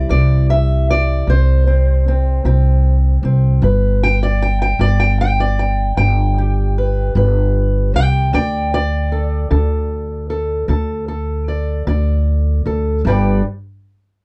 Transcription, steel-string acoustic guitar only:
0.00 8.33 G3 soft
0.00 1.66 C4 soft
0.00 1.28 E4 soft
0.09 0.80 C3 medium
0.09 0.49 D5 loud
0.50 0.89 E5 medium
0.91 1.29 D5 medium
1.27 1.98 C3 medium
1.27 3.63 C5 loud
1.67 2.06 C4 soft
2.08 2.44 C4 soft
2.45 3.16 C3 medium
2.45 3.24 C4 medium
3.25 3.63 C4 soft
3.63 4.33 G2 medium
3.63 4.22 B4 soft
4.03 4.22 G5 loud
4.23 4.42 D5 medium
4.42 4.61 G5 medium
4.62 4.81 G5 loud
4.80 5.51 G2 medium
4.80 5.00 D5 loud
5.00 5.19 G5 medium
5.21 5.40 G5 loud
5.40 5.59 D5 loud
5.59 5.96 G5 medium
5.97 6.68 G2 medium
5.97 7.54 G5 loud
6.38 8.29 G4 soft
6.78 7.16 B4 medium
7.16 7.87 G2 medium
7.16 7.95 B4 medium
7.95 8.33 D5 medium
7.95 8.33 G5 loud
8.34 9.04 D3 medium
8.34 8.73 D5 medium
8.34 8.73 G5 loud
8.74 11.09 D5 loud
9.12 9.50 A4 soft
9.51 10.21 D3 medium
9.51 10.29 A4 medium
10.30 10.69 A4 soft
10.69 11.39 D3 medium
10.69 11.07 A4 soft
11.08 12.65 A4 soft
11.48 11.87 D5 soft
11.87 12.57 D3 medium
11.87 13.00 D5 medium
12.66 13.00 A4 soft
13.06 13.41 G2 medium
13.06 13.41 G3 medium
13.06 13.41 B4 medium
13.06 13.42 D5 medium
13.06 13.42 G5 medium

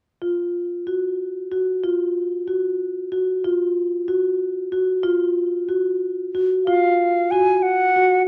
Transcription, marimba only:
0.22 0.56 F4 medium
0.87 1.21 F#4 soft
1.52 1.69 F#4 soft
1.84 2.17 F4 medium
2.48 2.81 F#4 soft
3.12 3.29 F#4 soft
3.44 3.78 F4 medium
4.08 4.42 F#4 soft
4.72 4.89 F#4 medium
5.03 5.38 F4 medium
5.69 6.03 F#4 soft
6.35 6.52 F#4 medium
6.67 7.01 F4 medium
7.32 7.66 F#4 medium
7.97 8.14 F#4 medium

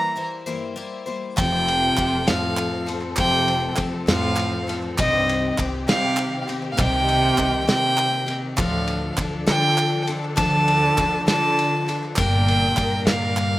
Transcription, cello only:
0.00 0.21 E3 medium
1.38 2.30 C3 loud
2.28 2.88 A2 medium
3.19 3.74 C3 loud
4.07 4.71 A2 loud
4.97 5.53 G2 medium
5.88 6.44 C3 loud
6.72 6.78 A2 medium
6.77 7.67 C3 loud
7.68 8.31 C3 medium
8.59 9.14 A2 medium
9.47 10.03 D3 medium
10.37 11.23 D3 loud
11.27 11.91 D3 loud
12.16 13.02 A#2 medium
13.08 13.59 A#2 medium

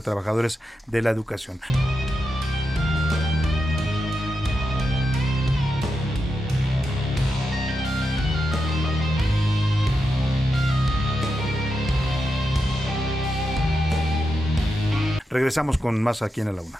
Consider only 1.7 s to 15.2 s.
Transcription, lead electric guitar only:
1.76 2.25 D#5 loud
2.25 2.45 D5 loud
2.42 2.76 G5 medium
2.77 3.11 F5 medium
3.14 3.44 G5 loud
3.44 4.45 D#5 loud
4.46 4.81 D#5 medium
4.80 5.15 G5 medium
5.14 5.62 C5 medium
5.62 5.78 A#4 medium
7.52 7.68 A#5 loud
7.68 7.84 G5 medium
7.84 8.01 F5 medium
8.02 8.17 G5 medium
8.17 8.34 F#5 medium
8.34 8.51 F5 medium
8.51 8.68 D#5 medium
8.68 8.84 C5 medium
8.85 9.01 D#5 loud
9.01 9.17 C5 medium
9.18 9.84 C5 medium
10.54 10.71 F5 medium
10.71 11.37 D#5 medium
11.40 11.71 A#4 loud
11.72 12.86 C5 medium
12.89 14.19 G4 loud
14.92 15.19 A#4 medium
14.92 15.19 G5 loud

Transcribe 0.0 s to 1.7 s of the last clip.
Trabajadores de la Educación.